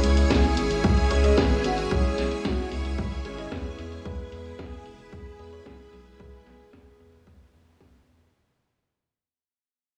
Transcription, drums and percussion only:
0.04 closed hi-hat
0.17 closed hi-hat
0.30 kick, snare, closed hi-hat
0.44 closed hi-hat
0.57 closed hi-hat
0.71 closed hi-hat
0.84 kick, closed hi-hat
0.97 closed hi-hat
1.11 closed hi-hat
1.24 closed hi-hat
1.37 kick, snare, closed hi-hat
1.51 closed hi-hat
1.64 closed hi-hat
1.78 closed hi-hat
1.91 kick, closed hi-hat
2.05 closed hi-hat
2.18 snare, closed hi-hat
2.31 closed hi-hat
2.45 kick, snare, closed hi-hat
2.58 closed hi-hat
2.72 closed hi-hat
2.85 closed hi-hat
2.98 kick, closed hi-hat
3.12 closed hi-hat
3.25 closed hi-hat
3.38 closed hi-hat
3.52 kick, snare, closed hi-hat
3.65 closed hi-hat
3.79 closed hi-hat
3.92 closed hi-hat
4.05 kick, closed hi-hat
4.19 closed hi-hat
4.32 closed hi-hat
4.46 closed hi-hat
4.59 kick, snare, closed hi-hat
4.72 closed hi-hat
4.86 closed hi-hat
4.99 closed hi-hat
5.13 kick, closed hi-hat
5.26 closed hi-hat
5.39 closed hi-hat
5.53 closed hi-hat
5.66 kick, snare, closed hi-hat
5.79 closed hi-hat
5.93 closed hi-hat
6.06 closed hi-hat
6.20 kick, closed hi-hat
6.33 closed hi-hat
6.47 snare, closed hi-hat
6.60 closed hi-hat
6.73 kick, snare, closed hi-hat
6.87 closed hi-hat
7.00 closed hi-hat
7.13 closed hi-hat
7.27 kick, closed hi-hat
7.40 closed hi-hat
7.54 closed hi-hat
7.67 closed hi-hat
7.81 kick, snare, closed hi-hat
7.94 closed hi-hat
8.07 closed hi-hat
8.21 closed hi-hat

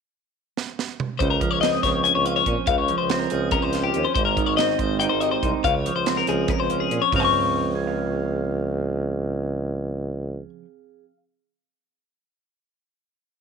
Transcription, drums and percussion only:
0.57 snare
0.79 snare
1.00 mid tom
1.20 kick, closed hi-hat
1.41 kick, closed hi-hat
1.63 snare, closed hi-hat
1.83 kick, snare, closed hi-hat
2.05 closed hi-hat
2.26 closed hi-hat
2.46 kick, closed hi-hat
2.67 kick, closed hi-hat
2.88 closed hi-hat
3.10 snare, closed hi-hat
3.30 closed hi-hat
3.51 kick, closed hi-hat
3.73 snare, closed hi-hat
3.94 closed hi-hat
4.15 kick, closed hi-hat
4.37 kick, closed hi-hat
4.58 snare, closed hi-hat
4.79 kick, closed hi-hat
5.01 closed hi-hat
5.21 closed hi-hat
5.43 kick, closed hi-hat
5.64 kick, closed hi-hat
5.86 closed hi-hat
6.06 snare, closed hi-hat
6.27 closed hi-hat
6.48 kick, closed hi-hat
6.70 closed hi-hat
6.91 closed hi-hat
7.12 kick, floor tom, open hi-hat

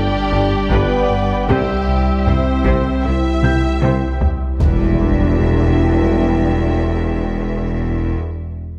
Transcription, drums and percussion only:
0.32 taiko low-mid
0.70 taiko
1.49 taiko
2.27 taiko low-mid
2.65 taiko
3.43 taiko mid
3.82 taiko mid
4.21 taiko low
4.60 taiko low

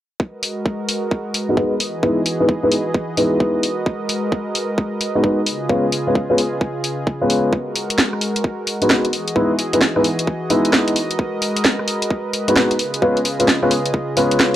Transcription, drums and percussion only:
0.20 kick
0.43 open hi-hat
0.66 kick
0.89 open hi-hat
1.11 kick
1.34 open hi-hat
1.57 kick
1.80 open hi-hat
2.03 kick
2.26 open hi-hat
2.49 kick
2.72 open hi-hat
2.95 kick
3.17 open hi-hat
3.40 kick
3.63 open hi-hat
3.86 kick
4.09 open hi-hat
4.32 kick
4.55 open hi-hat
4.78 kick
5.01 open hi-hat
5.24 kick
5.46 open hi-hat
5.69 kick
5.92 open hi-hat
6.15 kick
6.38 open hi-hat
6.61 kick
6.84 open hi-hat
7.07 kick
7.30 open hi-hat
7.53 kick
7.76 open hi-hat
7.90 closed hi-hat
7.98 kick, snare
8.13 cross-stick
8.21 open hi-hat
8.36 closed hi-hat
8.44 kick
8.67 open hi-hat
8.82 closed hi-hat
8.90 kick, snare
9.05 closed hi-hat
9.13 open hi-hat
9.28 closed hi-hat
9.36 kick
9.59 open hi-hat
9.73 closed hi-hat
9.81 kick, snare
9.96 cross-stick
10.04 open hi-hat
10.19 closed hi-hat
10.27 kick
10.50 open hi-hat
10.65 closed hi-hat
10.73 kick, snare
10.88 closed hi-hat
10.96 open hi-hat
11.11 closed hi-hat
11.19 kick
11.42 open hi-hat
11.57 closed hi-hat
11.65 kick, snare
11.79 cross-stick
11.88 open hi-hat
12.02 closed hi-hat
12.11 kick
12.34 open hi-hat
12.48 closed hi-hat
12.56 kick, snare
12.71 closed hi-hat
12.79 open hi-hat
12.94 closed hi-hat
13.02 kick
13.17 closed hi-hat
13.25 open hi-hat
13.40 closed hi-hat
13.48 kick, snare
13.63 cross-stick
13.71 cross-stick, open hi-hat
13.86 closed hi-hat
13.94 kick
14.17 open hi-hat
14.31 closed hi-hat
14.40 kick, snare

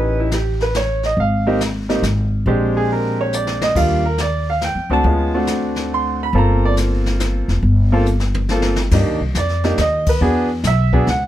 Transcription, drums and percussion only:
0.31 snare, hi-hat pedal
0.60 snare
0.74 snare, hi-hat pedal
1.03 snare
1.17 brush sweep, kick
1.61 snare, hi-hat pedal
1.89 snare
2.03 snare, hi-hat pedal
2.46 brush sweep, kick
3.33 hi-hat pedal
3.47 snare
3.62 snare
3.76 brush sweep, kick, crash
4.18 snare, hi-hat pedal
4.61 snare, hi-hat pedal
5.04 brush sweep, kick
5.47 snare, hi-hat pedal
5.76 snare
6.33 brush sweep, kick
6.77 snare, hi-hat pedal
7.06 snare
7.20 snare, hi-hat pedal
7.49 snare
7.63 brush sweep, kick
8.06 hi-hat pedal
8.20 snare
8.34 floor tom
8.49 snare
8.62 snare
8.76 snare
8.91 brush sweep, kick, snare, crash
9.35 kick, snare, hi-hat pedal
9.49 snare
9.64 snare
9.78 kick, snare, hi-hat pedal
10.06 kick, crash
10.21 brush sweep
10.64 kick, snare, hi-hat pedal
10.93 kick
11.07 kick, snare

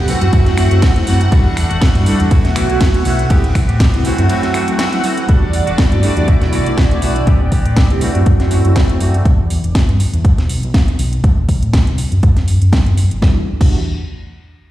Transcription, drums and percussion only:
0.08 open hi-hat
0.21 closed hi-hat
0.33 kick, closed hi-hat, ride
0.46 snare, closed hi-hat
0.57 finger snap, open hi-hat
0.71 closed hi-hat
0.82 kick, snare, closed hi-hat, ride
0.96 closed hi-hat
1.07 open hi-hat
1.21 closed hi-hat
1.32 kick, closed hi-hat, ride
1.57 finger snap, open hi-hat
1.71 closed hi-hat
1.81 kick, snare, closed hi-hat, ride
1.95 closed hi-hat
2.06 open hi-hat
2.20 closed hi-hat
2.31 kick, closed hi-hat, ride
2.45 snare, closed hi-hat
2.56 finger snap, open hi-hat
2.70 closed hi-hat
2.81 kick, snare, closed hi-hat, ride
2.94 closed hi-hat
3.05 open hi-hat
3.19 closed hi-hat
3.30 kick, closed hi-hat, ride
3.44 closed hi-hat
3.55 finger snap, kick, open hi-hat
3.69 closed hi-hat
3.80 kick, snare, closed hi-hat, ride
3.94 closed hi-hat
4.05 open hi-hat
4.18 closed hi-hat
4.29 closed hi-hat, ride
4.43 snare, closed hi-hat
4.54 finger snap, open hi-hat
4.68 closed hi-hat
4.79 snare, closed hi-hat, ride
4.93 closed hi-hat
5.04 open hi-hat
5.17 closed hi-hat
5.29 kick, closed hi-hat
5.53 open hi-hat
5.67 closed hi-hat
5.78 kick, snare, closed hi-hat
5.92 closed hi-hat
6.03 open hi-hat
6.17 closed hi-hat
6.28 kick, closed hi-hat
6.42 snare, closed hi-hat
6.53 open hi-hat
6.66 closed hi-hat
6.78 kick, snare, closed hi-hat
6.91 closed hi-hat
7.02 open hi-hat
7.16 closed hi-hat
7.27 kick, closed hi-hat
7.52 kick, open hi-hat
7.66 closed hi-hat
7.76 kick, snare, closed hi-hat
7.90 closed hi-hat
8.01 open hi-hat
8.15 closed hi-hat
8.26 kick, closed hi-hat
8.40 snare, closed hi-hat
8.51 open hi-hat
8.65 closed hi-hat
8.76 kick, snare, closed hi-hat
8.89 closed hi-hat
9.00 open hi-hat
9.14 closed hi-hat
9.25 kick, closed hi-hat
9.50 open hi-hat
9.64 closed hi-hat
9.75 kick, snare, closed hi-hat
9.89 closed hi-hat
10.00 open hi-hat
10.14 closed hi-hat
10.25 kick, closed hi-hat
10.38 snare, closed hi-hat
10.49 open hi-hat
10.63 closed hi-hat
10.74 kick, snare, closed hi-hat
10.88 closed hi-hat
10.99 open hi-hat
11.13 closed hi-hat
11.24 kick, closed hi-hat
11.49 kick, open hi-hat
11.63 closed hi-hat
11.73 kick, snare, closed hi-hat
11.87 closed hi-hat
11.98 open hi-hat
12.12 closed hi-hat
12.23 kick, closed hi-hat
12.37 snare, closed hi-hat
12.48 open hi-hat
12.62 closed hi-hat
12.73 kick, snare, closed hi-hat
12.86 closed hi-hat
12.97 open hi-hat
13.11 closed hi-hat
13.22 kick, snare
13.61 kick, crash

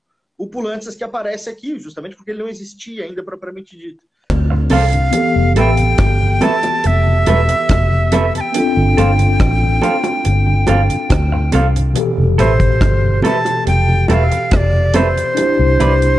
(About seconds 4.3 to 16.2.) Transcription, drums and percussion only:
4.70 open hi-hat, low bongo
4.93 closed hi-hat
5.13 closed hi-hat
5.56 closed hi-hat
5.77 closed hi-hat
5.98 kick, cross-stick, closed hi-hat, high bongo
6.41 closed hi-hat, high bongo, low bongo
6.63 closed hi-hat, high bongo
6.84 closed hi-hat
7.26 closed hi-hat, high bongo
7.49 closed hi-hat
7.69 kick, cross-stick, closed hi-hat, high bongo
8.12 closed hi-hat, low bongo
8.35 closed hi-hat
8.54 closed hi-hat
8.98 closed hi-hat
9.19 closed hi-hat
9.40 kick, cross-stick, closed hi-hat, high bongo
9.81 closed hi-hat, high bongo, low bongo
10.04 closed hi-hat, high bongo
10.25 closed hi-hat
10.67 closed hi-hat, high bongo
10.90 closed hi-hat
11.10 kick, cross-stick, closed hi-hat, high bongo
11.52 closed hi-hat, low bongo
11.76 closed hi-hat
11.96 closed hi-hat
12.39 closed hi-hat
12.60 kick, closed hi-hat
12.81 kick, cross-stick, closed hi-hat, high bongo
13.22 closed hi-hat, high bongo, low bongo
13.45 closed hi-hat, high bongo
13.67 closed hi-hat
14.08 closed hi-hat, high bongo
14.32 closed hi-hat
14.51 kick, cross-stick, closed hi-hat, high bongo
14.94 closed hi-hat, low bongo
15.17 closed hi-hat
15.37 closed hi-hat
15.80 closed hi-hat
16.02 closed hi-hat

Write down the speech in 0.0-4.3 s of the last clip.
o Pulantzas que aparece aqui, justamente porque ele não existia ainda propriamente dito,